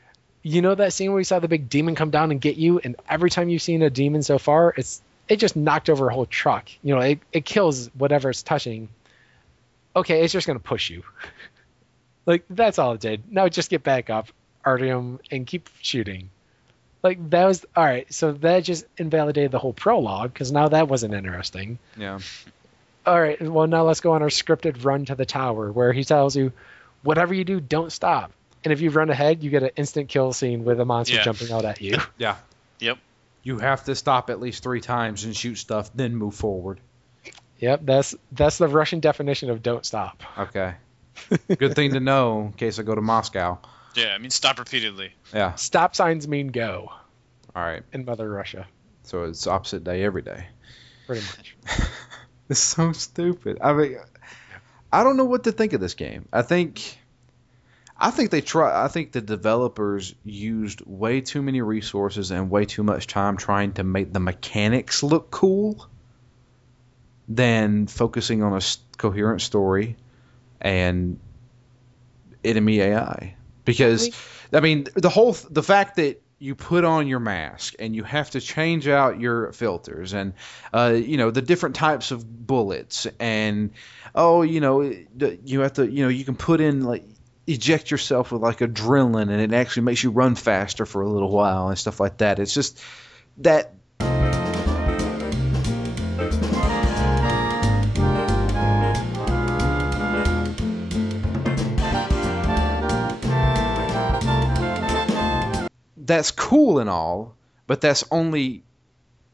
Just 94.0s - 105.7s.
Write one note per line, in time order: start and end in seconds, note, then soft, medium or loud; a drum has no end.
94.00 94.32 C2 medium
94.00 94.23 F3 medium
94.00 94.64 A3 medium
94.00 94.64 C4 medium
94.00 94.65 C4 medium
94.00 94.23 C4 medium
94.00 94.64 D#4 medium
94.00 94.23 D#4 medium
94.00 94.64 F4 medium
94.00 94.64 A4 medium
94.00 94.24 A4 medium
94.00 94.64 D#5 loud
94.00 kick soft
94.00 snare soft
94.00 ride medium
94.20 94.31 F3 loud
94.20 94.31 C4 medium
94.20 94.31 D#4 medium
94.20 94.30 A4 loud
94.20 kick medium
94.32 94.65 F2 loud
94.32 94.55 F3 medium
94.32 94.55 C4 medium
94.32 94.56 D#4 medium
94.32 94.56 A4 medium
94.32 kick soft
94.32 hi-hat pedal medium
94.32 ride medium
94.44 snare soft
94.53 snare soft
94.53 ride medium
94.65 94.98 D#2 medium
94.65 94.88 F3 medium
94.65 95.15 A3 medium
94.65 95.15 C4 medium
94.65 95.16 C4 medium
94.65 94.88 C4 medium
94.65 95.15 D#4 medium
94.65 94.89 D#4 medium
94.65 95.15 F4 medium
94.65 95.16 A4 medium
94.65 94.89 A4 medium
94.65 95.16 D#5 medium
94.65 kick soft
94.65 snare soft
94.86 95.18 F3 loud
94.86 95.19 C4 loud
94.86 95.18 D#4 loud
94.86 95.18 A4 loud
94.86 kick medium
94.98 95.31 D2 loud
94.98 95.21 F3 medium
94.98 95.21 C4 medium
94.98 95.21 D#4 medium
94.98 95.22 A4 medium
94.98 kick soft
94.98 hi-hat pedal medium
94.98 ride medium
95.20 95.29 G3 loud
95.20 95.29 C4 medium
95.20 95.29 D#4 medium
95.20 95.29 A#4 loud
95.20 ride soft
95.32 95.64 C2 medium
95.32 95.54 C3 medium
95.32 95.55 A#3 medium
95.32 95.56 D#4 medium
95.32 95.56 G4 medium
95.32 kick soft
95.32 ride medium
95.53 snare soft
95.64 95.97 A#1 loud
95.64 95.88 C3 medium
95.64 95.88 A#3 medium
95.64 95.88 D#4 medium
95.64 95.88 G4 medium
95.64 kick soft
95.64 hi-hat pedal medium
95.64 ride medium
95.85 ride medium
95.97 96.30 F2 medium
95.97 96.20 F2 medium
95.97 96.20 D#3 medium
95.97 96.21 A3 medium
95.97 96.21 C4 medium
95.97 kick soft
95.97 ride medium
96.19 96.27 F3 loud
96.19 96.27 C4 loud
96.19 96.28 D#4 loud
96.19 96.27 A4 loud
96.30 96.62 D#2 medium
96.30 96.53 F2 medium
96.30 96.53 D#3 medium
96.30 96.53 A3 medium
96.30 96.54 C4 medium
96.30 hi-hat pedal medium
96.41 snare medium
96.52 96.64 D#3 medium
96.52 96.64 A3 medium
96.52 96.64 C4 medium
96.52 96.65 A4 medium
96.52 96.65 D#5 medium
96.52 96.65 F5 medium
96.52 96.65 C6 loud
96.52 snare loud
96.63 96.96 D2 medium
96.63 96.86 A#2 soft
96.63 96.84 D3 loud
96.63 96.87 F3 medium
96.63 96.84 F3 loud
96.63 97.55 G#3 medium
96.63 96.87 G#3 medium
96.63 96.84 A#3 loud
96.63 97.55 D4 medium
96.63 96.87 D4 medium
96.63 97.55 F4 medium
96.63 97.55 A#4 loud
96.63 kick medium
96.63 crash medium
96.68 96.85 G#4 medium
96.68 96.85 D5 loud
96.68 96.85 F5 loud
96.68 96.85 A#5 loud
96.83 97.18 D3 medium
96.83 97.18 F3 medium
96.83 97.18 G#3 medium
96.83 kick loud
96.83 crash medium
96.88 97.19 F4 medium
96.88 97.19 A#4 medium
96.88 97.20 D5 medium
96.88 97.19 G#5 loud
96.96 97.29 C2 loud
96.96 97.19 A#2 medium
96.96 97.19 F3 medium
96.96 97.19 G#3 medium
96.96 97.19 D4 medium
96.96 hi-hat pedal medium
97.17 97.80 D3 medium
97.17 97.81 F3 medium
97.17 97.80 A#3 medium
97.17 ride medium
97.21 97.81 G#4 loud
97.21 97.81 D5 loud
97.21 97.81 F5 loud
97.21 97.81 A#5 loud
97.29 97.49 A#1 medium
97.29 97.51 A#2 medium
97.29 97.52 F3 medium
97.29 97.52 G#3 medium
97.29 97.53 D4 medium
97.29 kick soft
97.29 ride medium
97.50 muted upright bass stroke soft
97.50 ride medium
97.62 97.95 G#1 loud
97.62 97.84 A#2 medium
97.62 97.84 F3 medium
97.62 97.85 G#3 medium
97.62 97.85 D4 medium
97.62 kick soft
97.62 hi-hat pedal medium
97.62 ride medium
97.83 ride medium
97.95 98.14 F1 loud
97.95 98.17 A#2 medium
97.95 98.17 F3 medium
97.95 98.46 G#3 medium
97.95 98.18 G#3 medium
97.95 98.46 D4 medium
97.95 98.18 D4 medium
97.95 98.47 F4 medium
97.95 98.45 G4 loud
97.95 98.47 D5 medium
97.95 kick soft
97.95 ride medium
97.99 98.47 A#4 medium
97.99 98.47 G5 loud
98.15 98.24 G#3 loud
98.15 98.24 D4 medium
98.15 98.25 F4 medium
98.15 98.24 A#4 loud
98.27 98.60 G1 loud
98.27 98.50 A#2 medium
98.27 98.50 F3 medium
98.27 98.50 G#3 medium
98.27 98.50 D4 medium
98.27 kick soft
98.27 hi-hat pedal medium
98.27 ride medium
98.48 98.94 D3 medium
98.48 98.94 F3 medium
98.48 98.94 G#3 medium
98.48 ride medium
98.52 98.96 F4 medium
98.52 98.96 A#4 medium
98.52 98.96 D5 medium
98.52 98.97 G#5 loud
98.61 98.93 G#1 medium
98.61 98.83 A#2 medium
98.61 98.83 F3 medium
98.61 98.84 G#3 soft
98.61 98.84 D4 medium
98.61 kick soft
98.80 98.90 G#3 loud
98.80 98.90 D4 medium
98.80 98.90 F4 medium
98.80 98.90 A#4 loud
98.94 99.26 A#1 loud
98.94 99.16 A#2 medium
98.94 99.16 F3 medium
98.94 99.16 G#3 medium
98.94 99.17 D4 medium
98.94 kick soft
98.94 hi-hat pedal medium
98.94 ride medium
99.14 99.28 D#4 medium
99.14 99.26 G4 medium
99.14 99.28 C5 medium
99.14 99.28 G5 medium
99.14 ride medium
99.18 99.28 G#4 medium
99.27 99.58 B1 medium
99.27 99.49 B2 medium
99.27 99.49 F3 medium
99.27 99.92 G#3 medium
99.27 99.50 G#3 medium
99.27 99.92 D4 medium
99.27 99.94 D4 medium
99.27 99.50 D4 medium
99.27 99.92 F4 medium
99.27 99.94 G#4 medium
99.27 99.94 B4 medium
99.27 99.94 F5 loud
99.27 kick soft
99.27 ride medium
99.48 ride medium
99.59 99.92 C#2 loud
99.59 99.83 B2 medium
99.59 99.83 F3 medium
99.59 99.83 G#3 medium
99.59 99.83 D4 medium
99.59 kick soft
99.59 hi-hat pedal medium
99.59 ride medium
99.80 ride medium
99.92 100.25 D2 medium
99.92 100.16 B2 medium
99.92 100.16 F3 medium
99.92 100.43 G#3 medium
99.92 100.43 D4 medium
99.92 100.44 D4 medium
99.92 100.43 F4 medium
99.92 100.44 B4 medium
99.92 kick soft
99.92 ride medium
99.96 100.17 G#3 medium
99.96 100.17 D4 medium
99.96 100.45 G#4 medium
99.96 100.44 F5 medium
100.13 100.22 G#3 loud
100.13 100.22 D4 loud
100.13 100.22 F4 medium
100.13 100.22 B4 loud
100.25 100.58 E2 medium
100.25 100.48 B2 medium
100.25 100.49 F3 medium
100.25 100.49 G#3 medium
100.25 100.49 D4 medium
100.25 kick soft
100.25 hi-hat pedal medium
100.25 ride medium
100.45 ride medium
100.58 100.90 F2 loud
100.58 100.81 F2 medium
100.58 100.81 D#3 medium
100.58 100.82 A3 medium
100.58 kick soft
100.58 ride medium
100.62 100.83 C4 medium
100.91 101.15 F2 medium
100.91 101.23 G2 loud
100.91 101.15 D#3 medium
100.91 101.15 A3 medium
100.91 101.15 C4 medium
100.91 kick soft
100.91 hi-hat pedal medium
100.91 ride medium
101.11 ride medium
101.23 101.56 F2 medium
101.23 101.47 F2 medium
101.23 101.48 D#3 medium
101.23 101.48 A3 medium
101.23 mid tom medium
101.28 101.48 C4 medium
101.34 mid tom medium
101.44 101.53 A3 loud
101.44 101.54 D#4 medium
101.44 101.53 F4 medium
101.44 101.53 C5 loud
101.44 mid tom loud
101.57 101.80 F2 medium
101.57 101.76 A2 medium
101.57 101.81 D#3 medium
101.57 101.81 A3 medium
101.57 101.81 C4 medium
101.57 snare medium
101.57 hi-hat pedal medium
101.77 101.90 C3 medium
101.77 101.90 D#3 medium
101.77 101.90 A3 medium
101.77 101.91 F4 medium
101.77 101.91 C5 medium
101.77 101.91 D#5 medium
101.77 101.91 A5 loud
101.77 muted upright bass stroke soft
101.77 kick medium
101.77 crash medium
101.90 102.10 G2 medium
101.90 102.13 G2 soft
101.90 102.13 F3 medium
101.90 102.82 G3 loud
101.90 102.00 A#3 medium
101.90 102.13 A#3 medium
101.90 102.82 D4 medium
101.90 102.00 D4 medium
101.90 102.14 D4 medium
101.90 102.82 F4 medium
101.90 102.02 F4 medium
101.90 102.00 G4 medium
101.90 102.83 G4 loud
101.90 102.01 A#4 medium
101.90 102.01 D5 medium
101.90 102.02 G5 loud
101.90 kick soft
102.10 102.42 A#3 medium
102.10 102.42 D4 medium
102.10 102.44 D4 medium
102.10 102.42 F4 medium
102.10 102.43 G4 medium
102.10 102.43 A#4 medium
102.10 102.43 F5 loud
102.10 muted upright bass stroke soft
102.10 kick loud
102.10 crash medium
102.22 102.56 F2 loud
102.22 102.46 G2 medium
102.22 102.46 F3 medium
102.22 102.46 A#3 medium
102.22 102.47 D4 medium
102.22 hi-hat pedal medium
102.43 102.74 D3 medium
102.43 102.75 F3 loud
102.43 102.74 A3 medium
102.43 102.76 F5 loud
102.43 102.76 A5 loud
102.43 kick medium
102.43 ride medium
102.47 102.77 G4 loud
102.47 102.77 D5 medium
102.56 102.89 D2 medium
102.56 102.79 G2 medium
102.56 102.80 F3 medium
102.56 102.80 A#3 medium
102.56 102.80 D4 medium
102.56 kick soft
102.56 ride medium
102.76 103.10 A#3 medium
102.76 103.10 D4 medium
102.76 103.10 G4 medium
102.81 103.12 F4 medium
102.81 103.12 A#4 medium
102.81 103.13 D5 loud
102.81 103.13 G5 loud
102.89 103.09 A#1 medium
102.89 103.12 G2 medium
102.89 103.12 F3 medium
102.89 103.13 A#3 medium
102.89 103.13 D4 medium
102.89 kick soft
102.89 hi-hat pedal medium
102.89 ride medium
103.09 muted upright bass stroke soft
103.09 ride medium
103.22 103.55 C2 loud
103.22 103.46 C3 soft
103.22 103.85 E3 loud
103.22 103.46 G3 medium
103.22 103.85 A3 loud
103.22 103.85 A#3 loud
103.22 103.46 A#3 medium
103.22 103.46 E4 medium
103.22 103.87 C5 loud
103.22 103.87 E5 loud
103.22 kick soft
103.22 snare soft
103.22 ride medium
103.27 103.87 G4 loud
103.27 103.87 A5 loud
103.43 kick medium
103.55 103.88 A1 medium
103.55 103.78 C3 medium
103.55 103.78 G3 medium
103.55 103.79 A#3 medium
103.55 103.79 E4 medium
103.55 kick soft
103.55 hi-hat pedal medium
103.55 ride medium
103.76 104.20 G3 loud
103.76 104.19 C4 medium
103.76 104.20 E4 medium
103.76 104.20 A#4 loud
103.76 ride medium
103.89 104.21 A#1 medium
103.89 104.12 C3 medium
103.89 104.12 G3 medium
103.89 104.08 A#3 medium
103.89 104.12 A#3 medium
103.89 104.08 E4 medium
103.89 104.10 E4 medium
103.89 104.13 E4 medium
103.89 104.09 G4 medium
103.89 104.11 A#4 loud
103.89 104.10 C5 medium
103.89 104.10 G5 loud
103.89 kick soft
103.89 snare soft
103.89 ride medium
104.09 104.15 A#3 medium
104.09 104.15 E4 medium
104.09 104.17 E4 medium
104.09 104.16 G4 medium
104.09 104.17 A#4 medium
104.09 104.17 C5 medium
104.09 104.17 G5 medium
104.09 kick medium
104.21 104.54 C2 loud
104.21 104.45 C3 medium
104.21 104.45 G3 medium
104.21 104.42 A3 medium
104.21 104.45 A#3 medium
104.21 104.45 E4 medium
104.21 104.43 F4 medium
104.21 104.43 A#4 loud
104.21 104.43 D5 medium
104.21 104.43 A5 loud
104.21 kick soft
104.21 hi-hat pedal medium
104.21 ride medium
104.42 104.56 A#3 medium
104.42 104.56 E4 medium
104.42 104.56 G4 medium
104.42 ride medium
104.46 104.57 E4 medium
104.46 104.58 A#4 medium
104.46 104.57 C5 medium
104.46 104.57 G5 medium
104.55 104.87 F2 loud
104.55 104.77 F3 soft
104.55 104.75 A3 medium
104.55 104.78 C4 medium
104.55 104.75 C4 medium
104.55 104.78 D#4 medium
104.55 104.76 D#4 medium
104.55 104.75 F4 medium
104.55 104.76 A4 medium
104.55 104.78 A4 medium
104.55 104.76 C5 medium
104.55 104.76 F5 loud
104.55 kick soft
104.55 ride medium
104.76 104.88 C3 medium
104.76 104.88 D#3 medium
104.76 104.88 A3 medium
104.76 104.90 C5 medium
104.76 104.89 D#5 medium
104.76 104.90 A5 loud
104.76 ride medium
104.80 104.90 F4 medium
104.87 105.20 D2 loud
104.87 104.99 C3 medium
104.87 104.99 D#3 medium
104.87 105.02 F3 medium
104.87 105.10 F3 medium
104.87 104.99 A3 medium
104.87 105.02 C4 medium
104.87 105.10 C4 medium
104.87 105.02 D#4 medium
104.87 105.11 D#4 medium
104.87 105.02 A4 loud
104.87 105.11 A4 medium
104.87 kick soft
104.87 hi-hat pedal medium
104.87 ride medium
104.92 105.00 F4 medium
104.92 105.00 C5 medium
104.92 105.01 D#5 medium
104.92 105.00 A5 loud
105.08 105.40 C3 medium
105.08 105.41 D#3 medium
105.08 105.40 A3 medium
105.08 snare medium
105.08 ride medium
105.13 105.42 F4 medium
105.13 105.42 C5 loud
105.13 105.42 D#5 loud
105.13 105.42 A5 loud
105.20 105.30 D#2 medium
105.20 105.43 F3 soft
105.20 105.44 C4 medium
105.20 105.44 D#4 medium
105.20 105.44 A4 medium
105.30 105.41 C2 medium
105.41 105.52 A1 medium
105.41 105.56 G4 medium
105.41 ride medium
105.47 105.57 D#4 medium
105.47 105.57 A4 medium
105.47 105.57 C5 medium
105.47 105.57 G5 loud
105.53 105.68 F2 loud
105.53 105.68 F3 medium
105.53 105.68 A3 medium
105.53 105.68 C4 medium
105.53 105.68 D#4 medium
105.53 105.68 F4 medium
105.53 105.68 A4 medium
105.53 kick soft
105.53 hi-hat pedal medium
105.53 ride medium
105.58 105.68 D#4 medium
105.58 105.68 A4 medium
105.58 105.68 C5 medium
105.58 105.68 F5 loud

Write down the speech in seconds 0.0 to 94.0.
you know that scene where you saw the big demon come down and get you, and every time you've seen a demon so far, it's it just knocked over a whole truck. You know, it, it kills whatever it's touching. Okay, it's just gonna push you. like that's all it did. Now just get back up, Artyom, and keep shooting. Like that was all right. So that just invalidated the whole prologue because now that wasn't interesting. Yeah. All right, well now let's go on our scripted run to the tower where he tells you, whatever you do, don't stop. And if you run ahead, you get an instant kill scene with a monster Yeah. jumping out at you. Yeah. Yep. You have to stop at least three times and shoot stuff, then move forward. yep, that's that's the Russian definition of don't stop. Okay. Good thing to know in case I go to Moscow. Yeah. I mean, stop repeatedly. Yeah. Stop signs mean go All right. in Mother Russia, So it's opposite day every day. pretty much. It's so stupid. I mean, I don't know what to think of this game. I think, I think they try. I think the developers used way too many resources and way too much time trying to make the mechanics look cool, than focusing on a coherent story and enemy AI. Because I mean, the whole th- the fact that you put on your mask and you have to change out your filters and uh, you know the different types of bullets and oh you know you have to you know you can put in like eject yourself with like adrenaline and it actually makes you run faster for a little while and stuff like that it's just that